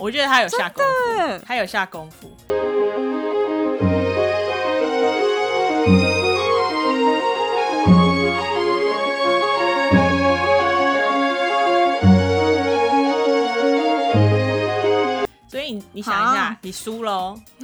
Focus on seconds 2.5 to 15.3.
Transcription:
2.50 2.61 D#4 soft
2.50 3.81 G#4 soft
2.50 3.77 C5 soft
2.61 2.78 C4 soft
2.78 2.96 G#3 soft
2.96 3.13 C4 soft
3.13 3.30 D#4 soft
3.30 3.47 G#4 soft
3.48 3.64 D#4 soft
3.64 3.79 C4 soft
3.80 4.65 F#2 soft
3.80 3.96 C4 soft
3.80 4.15 A#4 soft
3.80 7.84 C5 soft
3.80 4.80 D#5 medium
3.98 4.15 D#4 soft
4.15 4.33 F#4 soft
4.15 4.49 G#4 soft
4.32 4.49 G#4 soft
4.49 4.67 F#4 soft
4.49 4.84 C5 soft
4.66 4.83 D#4 soft
4.83 5.01 C4 soft
4.83 5.18 A#4 soft
4.83 5.87 F#5 medium
5.00 5.18 D#4 soft
5.18 5.36 F#4 soft
5.18 5.53 G#4 soft
5.36 5.53 G#4 soft
5.53 5.70 F#4 soft
5.53 7.84 A#4 soft
5.70 5.87 D#4 soft
5.87 6.68 F#2 soft
5.87 6.03 C4 soft
5.87 6.37 D#6 medium
6.04 6.21 D#4 soft
6.21 6.38 F#4 soft
6.38 6.55 G#4 soft
6.38 6.54 C#6 soft
6.55 6.71 F#4 soft
6.55 6.89 C6 medium
6.71 6.87 D#4 soft
6.86 7.03 C4 soft
6.86 7.54 A#5 medium
7.04 7.20 D#4 soft
7.20 7.37 F#4 soft
7.37 7.54 G#4 soft
7.54 7.71 F#4 soft
7.54 7.89 G#5 medium
7.70 7.88 D#4 soft
7.87 8.71 F2 soft
7.87 8.04 G#3 soft
7.87 8.88 G#4 soft
7.87 12.02 C#5 soft
7.87 8.39 C#6 medium
8.07 8.23 C#4 soft
8.23 8.40 F4 soft
8.40 8.57 G#4 soft
8.40 8.57 A#5 medium
8.57 8.74 F4 soft
8.57 8.91 C6 soft
8.74 8.90 C#4 soft
8.91 9.07 G#3 soft
8.91 12.02 C#5 medium
8.91 9.59 C#6 medium
9.07 9.24 C#4 soft
9.24 9.41 F4 soft
9.41 9.58 G#4 soft
9.57 9.75 F4 soft
9.57 9.92 A#5 medium
9.75 9.92 C#4 soft
9.91 10.75 F2 soft
9.91 10.07 G#3 soft
9.91 10.60 G#5 soft
10.09 10.26 C#4 soft
10.27 10.44 F4 soft
10.43 10.60 G#4 soft
10.59 10.77 F4 soft
10.59 10.94 F#5 soft
10.77 10.94 C#4 soft
10.94 11.12 G#3 soft
10.94 12.02 F5 medium
11.12 11.30 C#4 soft
11.31 11.48 F4 soft
11.49 11.67 G#4 soft
11.67 11.85 F4 soft
11.85 12.03 C#4 soft
12.02 12.89 F#2 soft
12.02 12.19 A#3 soft
12.02 13.06 A#4 soft
12.02 14.11 C#5 soft
12.02 12.72 F#5 medium
12.21 12.38 C#4 soft
12.38 12.56 D#4 soft
12.56 12.74 C#4 soft
12.72 12.92 A#3 soft
12.72 13.08 G#5 soft
12.92 13.09 C#4 soft
13.08 13.27 D#4 soft
13.08 14.12 A#4 soft
13.08 13.78 F#5 medium
13.26 13.44 C#4 soft
13.43 13.61 A#3 soft
13.61 13.79 C#4 soft
13.79 13.97 D#4 soft
13.79 14.14 F5 soft
13.96 14.14 C#4 soft
14.14 15.01 G#2 soft
14.14 14.31 G#3 soft
14.14 15.25 G#4 soft
14.14 15.25 C5 soft
14.14 14.85 D#5 medium
14.32 14.50 C4 soft
14.50 14.68 D#4 soft
14.68 14.85 F#4 soft
14.85 15.03 D#4 soft
14.85 15.21 F#5 soft
15.04 15.22 C4 soft
15.20 15.25 G#3 soft
15.20 15.25 F5 soft

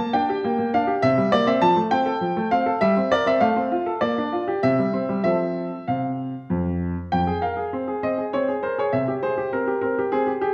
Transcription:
0.00 0.14 A#3 soft
0.00 0.10 A5 medium
0.13 0.29 D4 soft
0.13 0.69 G5 medium
0.30 0.44 G4 soft
0.45 0.57 A#3 soft
0.59 0.74 A#3 soft
0.74 0.89 D4 soft
0.74 1.03 F5 medium
0.87 1.02 G4 soft
1.02 1.17 C3 medium
1.02 1.32 E5 medium
1.18 1.33 G3 soft
1.32 1.48 A#3 soft
1.32 1.47 D5 medium
1.47 1.62 C4 medium
1.47 1.62 E5 medium
1.62 1.76 F3 medium
1.62 1.80 A5 medium
1.76 1.92 A3 soft
1.91 2.07 C4 soft
1.91 2.47 G5 medium
2.06 2.22 A4 soft
2.21 2.36 F3 soft
2.37 2.52 A3 soft
2.51 2.67 C4 soft
2.51 2.78 F5 medium
2.66 2.81 A4 soft
2.81 2.96 G3 medium
2.81 3.11 E5 medium
2.97 3.13 C4 soft
3.12 3.28 A#4 soft
3.12 3.27 D5 medium
3.26 3.42 C4 soft
3.26 3.42 E5 medium
3.40 3.56 A3 medium
3.40 4.01 F5 medium
3.56 3.72 C4 soft
3.72 3.88 F4 soft
3.86 4.02 A4 soft
4.01 4.17 A#3 medium
4.01 4.59 D5 medium
4.18 4.34 D4 soft
4.33 4.49 F4 soft
4.48 4.63 G4 soft
4.63 4.78 C3 medium
4.63 5.22 E5 medium
4.79 4.95 G3 soft
4.93 5.10 C4 soft
5.09 5.25 G3 soft
5.24 5.68 F3 soft
5.24 5.75 C4 soft
5.24 5.75 A4 soft
5.24 5.87 E5 medium
5.88 6.31 C3 soft
5.88 6.77 F5 soft
6.50 6.93 F2 soft
7.12 7.27 F2 soft
7.12 7.43 G5 medium
7.27 7.43 G#4 soft
7.42 7.57 A#4 soft
7.42 8.03 F5 soft
7.57 7.73 G#4 soft
7.73 7.89 C4 soft
7.88 8.04 G#4 soft
8.03 8.19 C4 soft
8.03 8.21 D#5 medium
8.18 8.34 G#4 soft
8.33 8.49 C4 soft
8.33 8.51 C#5 medium
8.48 8.64 G#4 soft
8.63 8.78 A#4 soft
8.63 8.78 C5 medium
8.78 8.93 G#4 soft
8.78 8.94 C#5 medium
8.93 9.08 C3 soft
8.93 9.11 E5 medium
9.08 9.24 G4 soft
9.23 9.38 G#4 soft
9.23 9.53 C5 medium
9.38 9.54 G4 soft
9.53 9.69 C4 soft
9.53 9.80 A#4 medium
9.67 9.84 G4 soft
9.81 9.99 C4 soft
9.81 10.00 A#4 soft
9.99 10.14 G4 soft
10.12 10.29 C4 soft
10.12 10.30 G#4 medium
10.27 10.40 G4 soft
10.41 10.53 G4 medium
10.41 10.53 G#4 soft

